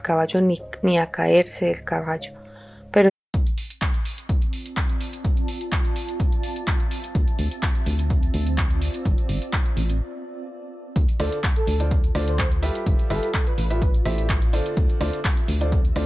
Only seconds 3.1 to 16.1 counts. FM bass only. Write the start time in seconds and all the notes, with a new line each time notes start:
7.15 D2
7.39 D2
7.86 D2
8.34 D2
9.05 G1
9.29 G1
9.77 A1
10.96 D2
11.20 D2
11.67 D2
12.15 D2
12.86 G1
13.10 G1
13.58 A1
14.05 A1
14.77 D2
15.01 D2
15.48 D2
15.96 D2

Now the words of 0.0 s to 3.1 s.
caballo ni, ni a caerse del caballo, pero